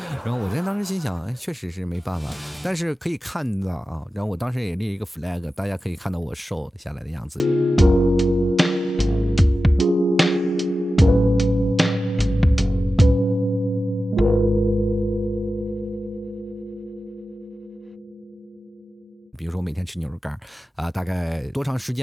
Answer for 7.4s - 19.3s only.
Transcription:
7.40 7.80 C#3 medium
7.40 7.79 B3 medium
7.40 7.80 D#4 medium
7.40 7.76 F4 medium
7.40 7.79 G#4 medium
7.78 8.48 F#1 medium
7.78 8.85 F#3 medium
7.78 8.85 C#4 medium
7.78 8.86 F4 medium
7.78 8.86 A#4 medium
7.78 kick medium
7.78 closed hi-hat medium
8.19 closed hi-hat medium
8.59 snare loud
8.59 closed hi-hat medium
8.99 9.39 G#1 medium
8.99 closed hi-hat medium
9.38 9.74 F#1 medium
9.38 kick medium
9.38 closed hi-hat medium
9.65 kick medium
9.78 10.55 F#3 medium
9.78 10.56 C#4 medium
9.78 10.56 F4 medium
9.78 10.57 G#4 medium
9.78 closed hi-hat medium
10.19 snare loud
10.19 closed hi-hat medium
10.59 closed hi-hat medium
10.98 11.68 A1 medium
10.98 12.05 A2 medium
10.98 12.05 F#3 medium
10.98 12.06 C#4 medium
10.98 11.08 A#4 medium
10.98 kick medium
10.98 closed hi-hat medium
11.08 12.10 B4 medium
11.40 closed hi-hat medium
11.79 snare loud
11.79 closed hi-hat medium
12.19 12.53 G#1 medium
12.19 closed hi-hat medium
12.43 kick medium
12.58 12.93 F#1 medium
12.58 closed hi-hat medium
12.98 13.75 A2 medium
12.98 13.76 F#3 medium
12.98 13.77 C#4 medium
12.98 13.77 B4 medium
12.98 kick loud
12.98 closed hi-hat medium
14.13 17.89 G#3 medium
14.17 17.94 G#1 medium
14.17 17.93 F4 medium
14.17 17.96 A#4 medium
14.25 18.01 B4 medium

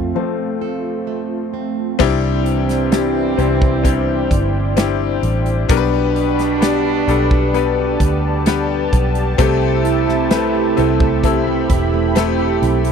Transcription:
0.00 0.12 F2 medium
0.00 2.00 F2 medium
0.00 0.14 F3 soft
0.00 0.14 A3 soft
0.00 1.96 A3 medium
0.00 0.15 C4 medium
0.00 1.53 C4 medium
0.00 1.96 C4 medium
0.00 1.96 F4 medium
0.00 0.60 A4 medium
0.00 1.04 F5 medium
0.15 0.58 F3 soft
0.15 2.10 F3 medium
0.15 0.58 A3 soft
0.15 0.58 C4 soft
0.61 2.09 A4 medium
1.07 2.09 A3 medium
1.54 2.59 C4 medium
1.99 3.35 C2 loud
1.99 5.19 G2 medium
1.99 3.34 C3 medium
1.99 5.19 E3 medium
1.99 2.87 G3 loud
1.99 2.87 C4 medium
1.99 5.19 C4 loud
1.99 2.88 D4 loud
1.99 5.66 E4 medium
1.99 2.88 E4 loud
1.99 2.88 G4 loud
1.99 5.66 C5 medium
1.99 5.66 D5 medium
1.99 5.66 G5 medium
1.99 kick loud
1.99 crash loud
2.46 closed hi-hat medium
2.69 snare soft
2.69 closed hi-hat medium
2.92 3.36 G3 medium
2.92 3.36 C4 medium
2.92 3.36 D4 medium
2.92 3.37 E4 medium
2.92 3.37 G4 loud
2.92 snare loud
2.92 closed hi-hat medium
3.37 4.27 C2 medium
3.37 3.82 G3 medium
3.37 3.82 C4 medium
3.37 3.82 D4 medium
3.37 3.83 E4 medium
3.37 3.83 G4 medium
3.37 closed hi-hat medium
3.62 kick medium
3.83 4.72 G3 medium
3.83 4.72 C4 medium
3.83 4.72 D4 medium
3.83 4.72 E4 medium
3.83 4.73 G4 medium
3.83 kick medium
3.83 closed hi-hat medium
4.31 5.19 G1 medium
4.31 kick medium
4.31 closed hi-hat medium
4.76 5.64 G3 medium
4.76 5.65 C4 medium
4.76 5.65 D4 medium
4.76 5.65 E4 medium
4.76 5.65 G4 loud
4.76 snare loud
4.76 closed hi-hat loud
5.23 5.66 A1 loud
5.23 closed hi-hat medium
5.46 closed hi-hat medium
5.69 7.04 B1 loud
5.69 8.89 B2 medium
5.69 7.04 B2 medium
5.69 6.57 G3 loud
5.69 8.88 G3 medium
5.69 6.57 B3 loud
5.69 8.89 D4 loud
5.69 6.57 D4 loud
5.69 12.91 G4 medium
5.69 6.57 G4 loud
5.69 5.76 A#4 loud
5.69 9.35 B4 medium
5.69 9.35 D5 medium
5.69 7.52 B5 medium
5.69 kick loud
5.69 closed hi-hat medium
5.77 6.61 B4 loud
6.16 closed hi-hat medium
6.39 snare soft
6.39 closed hi-hat medium
6.61 7.05 G3 medium
6.61 7.05 B3 medium
6.61 7.06 D4 medium
6.61 7.06 G4 medium
6.61 7.06 D5 loud
6.61 snare loud
6.61 closed hi-hat medium
7.07 7.96 B1 medium
7.07 7.52 G3 medium
7.07 7.52 B3 medium
7.07 7.52 D4 medium
7.07 7.52 G4 medium
7.07 7.52 A4 medium
7.07 closed hi-hat medium
7.31 kick loud
7.53 8.42 G3 medium
7.53 8.42 B3 medium
7.53 8.42 D4 medium
7.53 8.42 G4 medium
7.53 8.42 B4 medium
7.53 11.19 A5 medium
7.53 closed hi-hat medium
8.00 8.89 D2 medium
8.00 kick medium
8.00 closed hi-hat medium
8.46 9.34 G3 medium
8.46 9.34 B3 medium
8.46 9.34 D4 medium
8.46 9.35 G4 medium
8.46 9.35 B4 loud
8.46 snare loud
8.46 closed hi-hat loud
8.93 9.36 B1 loud
8.93 kick loud
8.93 closed hi-hat medium
9.15 closed hi-hat medium
9.38 10.73 C2 loud
9.38 11.23 C3 medium
9.38 10.73 C3 medium
9.38 12.58 C3 loud
9.38 10.26 A3 loud
9.38 12.58 A3 medium
9.38 10.26 C4 loud
9.38 12.91 C4 medium
9.38 10.27 E4 loud
9.38 12.58 E4 loud
9.38 10.54 G4 medium
9.38 10.27 G4 loud
9.38 10.27 A4 loud
9.38 12.91 E5 medium
9.38 kick loud
9.38 closed hi-hat medium
9.61 10.06 A3 medium
9.85 10.30 E4 medium
9.85 closed hi-hat medium
10.07 11.00 A3 medium
10.07 snare soft
10.30 10.75 A3 medium
10.30 10.75 C4 medium
10.30 10.75 E4 medium
10.30 10.77 E4 medium
10.30 10.75 G4 medium
10.30 10.75 B4 loud
10.30 snare loud
10.30 closed hi-hat medium
10.55 11.24 G4 medium
10.77 11.66 C2 medium
10.77 11.21 A3 medium
10.77 11.21 C4 medium
10.77 11.21 E4 medium
10.77 11.69 E4 medium
10.77 11.22 G4 medium
10.77 11.22 A4 medium
10.77 closed hi-hat medium
11.00 11.46 A3 medium
11.00 kick loud
11.23 12.11 A3 medium
11.23 12.11 C4 medium
11.23 12.11 E4 medium
11.23 12.39 G4 medium
11.23 12.12 G4 medium
11.23 12.12 A4 medium
11.23 12.91 B5 medium
11.23 kick medium
11.23 closed hi-hat medium
11.47 11.93 A3 medium
11.70 12.58 E1 medium
11.70 12.15 E4 medium
11.70 kick medium
11.70 closed hi-hat medium
11.94 12.84 A3 medium
12.15 12.91 A3 medium
12.15 12.91 C4 medium
12.15 12.91 E4 medium
12.15 12.61 E4 medium
12.15 12.91 G4 medium
12.15 12.91 A4 loud
12.15 snare loud
12.15 closed hi-hat loud
12.39 12.91 G4 medium
12.62 12.91 B1 loud
12.62 12.91 E4 medium
12.62 closed hi-hat medium
12.85 12.91 A3 medium
12.85 closed hi-hat medium

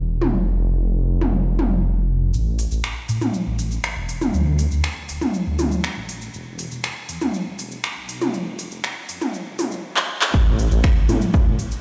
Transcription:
0.00 0.31 E1 medium
0.21 mid tom medium
0.34 2.31 F1 medium
1.21 mid tom medium
1.59 mid tom medium
2.34 2.66 A1 medium
2.34 shaker medium
2.59 open hi-hat loud
2.59 shaker medium
2.71 2.81 A1 medium
2.71 shaker medium
2.84 finger snap loud
2.84 shaker medium
3.09 3.18 A2 loud
3.09 open hi-hat loud
3.09 shaker medium
3.21 mid tom medium
3.21 shaker medium
3.34 shaker medium
3.47 3.79 A1 medium
3.59 open hi-hat medium
3.59 shaker medium
3.71 shaker medium
3.84 finger snap loud
3.84 shaker medium
3.96 4.29 E1 medium
4.09 open hi-hat loud
4.09 shaker medium
4.21 mid tom medium
4.21 shaker medium
4.34 4.66 D2 medium
4.34 shaker medium
4.59 open hi-hat loud
4.59 shaker medium
4.71 4.81 D2 medium
4.71 shaker medium
4.84 finger snap loud
4.84 shaker medium
5.09 5.18 D1 loud
5.09 open hi-hat loud
5.09 shaker medium
5.21 mid tom medium
5.21 shaker medium
5.34 shaker medium
5.46 5.79 D2 medium
5.59 open hi-hat loud
5.59 mid tom medium
5.59 shaker medium
5.71 shaker medium
5.84 finger snap loud
5.84 shaker medium
5.96 6.29 A1 medium
6.09 open hi-hat loud
6.09 shaker medium
6.21 shaker medium
6.34 6.66 E1 loud
6.34 shaker medium
6.59 open hi-hat loud
6.59 shaker medium
6.71 6.81 E1 medium
6.71 shaker medium
6.84 finger snap loud
6.84 shaker medium
7.09 7.18 E2 loud
7.09 open hi-hat loud
7.09 shaker medium
7.21 mid tom medium
7.21 shaker medium
7.34 shaker medium
7.46 7.79 E1 loud
7.59 open hi-hat loud
7.59 shaker medium
7.71 shaker medium
7.84 finger snap loud
7.84 shaker medium
7.96 8.29 B1 medium
8.09 open hi-hat loud
8.09 shaker medium
8.21 mid tom medium
8.21 shaker medium
8.34 8.66 F1 loud
8.34 shaker medium
8.59 open hi-hat loud
8.59 shaker medium
8.71 8.81 F1 medium
8.71 shaker medium
8.84 finger snap loud
8.84 shaker medium
9.09 9.18 F2 loud
9.09 open hi-hat loud
9.09 shaker medium
9.21 mid tom medium
9.21 shaker medium
9.34 shaker medium
9.46 9.79 F1 loud
9.59 open hi-hat loud
9.59 mid tom loud
9.59 shaker medium
9.71 shaker medium
9.96 clap medium
10.22 clap loud
10.34 10.66 A1 loud
10.34 kick loud
10.34 shaker medium
10.59 open hi-hat loud
10.59 shaker medium
10.71 10.81 A1 medium
10.71 shaker medium
10.84 finger snap loud
10.84 kick loud
10.84 shaker medium
11.09 11.18 A2 loud
11.09 open hi-hat medium
11.09 mid tom medium
11.09 shaker medium
11.22 shaker medium
11.34 kick loud
11.34 shaker medium
11.47 11.56 A1 medium
11.59 open hi-hat loud
11.59 shaker medium
11.72 shaker medium

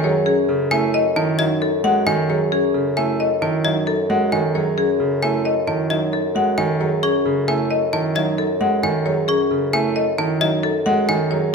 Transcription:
0.00 11.55 F#2 medium
0.00 0.10 D#3 medium
0.00 0.33 F#3 medium
0.00 0.33 G#4 loud
0.00 0.10 A4 loud
0.00 0.10 G#5 loud
0.04 0.33 C#5 medium
0.26 0.55 C#4 medium
0.26 0.55 G#4 medium
0.49 0.78 C#3 medium
0.49 0.78 A4 medium
0.71 1.01 A3 medium
0.71 1.01 E4 loud
0.71 1.01 E5 medium
0.71 1.01 G#5 loud
0.94 1.23 A4 medium
0.94 1.23 D#5 loud
1.16 1.46 D#3 medium
1.16 1.46 E4 medium
1.16 1.46 A5 medium
1.39 1.68 F#3 medium
1.39 1.68 D#4 loud
1.39 1.68 D#5 loud
1.39 1.68 E5 medium
1.62 1.91 A4 medium
1.62 1.91 A4 loud
1.84 2.13 G#3 loud
1.84 2.13 F#4 medium
1.84 2.13 F#5 loud
2.07 2.36 D#3 medium
2.07 2.36 A4 medium
2.07 2.36 G#5 loud
2.29 2.59 F#3 medium
2.29 2.58 G#4 loud
2.29 2.59 C#5 medium
2.52 2.81 C#4 medium
2.52 2.81 G#4 loud
2.74 3.04 C#3 medium
2.74 3.04 A4 medium
2.97 3.26 A3 medium
2.97 3.26 E4 loud
2.97 3.26 E5 medium
2.97 3.26 G#5 medium
3.19 3.49 A4 medium
3.19 3.49 D#5 loud
3.42 3.71 D#3 medium
3.42 3.71 E4 medium
3.42 3.71 A5 medium
3.64 3.94 F#3 medium
3.64 3.94 D#4 medium
3.64 3.94 D#5 medium
3.64 3.94 E5 medium
3.87 4.16 A4 medium
4.10 4.39 G#3 medium
4.10 4.39 F#4 medium
4.10 4.39 F#5 medium
4.32 4.62 D#3 medium
4.32 4.61 A4 medium
4.32 4.62 G#5 medium
4.55 4.84 F#3 medium
4.55 4.84 G#4 medium
4.55 4.84 C#5 medium
4.77 5.07 C#4 medium
4.77 5.07 G#4 medium
5.00 5.29 C#3 medium
5.00 5.29 A4 medium
5.22 5.52 A3 medium
5.22 5.52 E4 loud
5.22 5.52 E5 medium
5.22 5.52 G#5 medium
5.45 5.74 A4 medium
5.45 5.74 D#5 medium
5.67 5.97 D#3 medium
5.67 5.97 E4 medium
5.67 5.97 A5 medium
5.90 6.20 F#3 medium
5.90 6.19 D#4 medium
5.90 6.19 D#5 medium
5.90 6.20 E5 medium
6.12 6.42 A4 medium
6.35 6.65 G#3 medium
6.35 6.65 F#4 medium
6.35 6.65 F#5 medium
6.58 6.87 D#3 medium
6.58 6.87 A4 medium
6.58 6.87 G#5 medium
6.80 7.10 F#3 medium
6.80 7.10 G#4 medium
6.80 7.10 C#5 medium
7.03 7.32 C#4 medium
7.03 7.32 G#4 loud
7.03 7.32 C#6 medium
7.26 7.55 C#3 medium
7.26 7.55 A4 medium
7.48 7.77 A3 medium
7.48 7.77 E4 medium
7.48 7.77 E5 medium
7.48 7.77 G#5 medium
7.71 8.00 A4 medium
7.71 8.00 D#5 loud
7.93 8.22 D#3 medium
7.93 8.22 E4 medium
7.93 8.22 A5 medium
8.15 8.45 F#3 medium
8.15 8.45 D#4 medium
8.15 8.45 D#5 medium
8.15 8.45 E5 medium
8.38 8.67 A4 medium
8.38 8.68 A4 medium
8.61 8.90 G#3 medium
8.61 8.90 F#4 medium
8.61 8.90 F#5 medium
8.83 9.13 D#3 medium
8.83 9.13 A4 medium
8.83 9.13 G#5 medium
9.06 9.35 F#3 medium
9.06 9.35 G#4 loud
9.06 9.35 C#5 medium
9.28 9.58 C#4 medium
9.28 9.58 G#4 medium
9.28 9.58 C#6 medium
9.51 9.80 C#3 medium
9.51 9.80 A4 medium
9.73 10.03 A3 medium
9.73 10.03 E4 loud
9.73 10.03 E5 medium
9.73 10.03 G#5 loud
9.96 10.25 A4 medium
9.96 10.25 D#5 medium
10.18 10.48 D#3 medium
10.18 10.48 E4 medium
10.18 10.48 A5 medium
10.41 10.70 F#3 medium
10.41 10.70 D#4 medium
10.41 10.70 D#5 loud
10.41 10.70 E5 medium
10.63 10.93 A4 loud
10.63 10.93 A4 medium
10.86 11.16 G#3 loud
10.86 11.16 F#4 medium
10.86 11.15 F#5 loud
11.09 11.38 D#3 medium
11.09 11.38 A4 medium
11.09 11.38 G#5 medium
11.31 11.55 F#3 medium
11.31 11.55 G#4 medium
11.31 11.55 C#5 medium

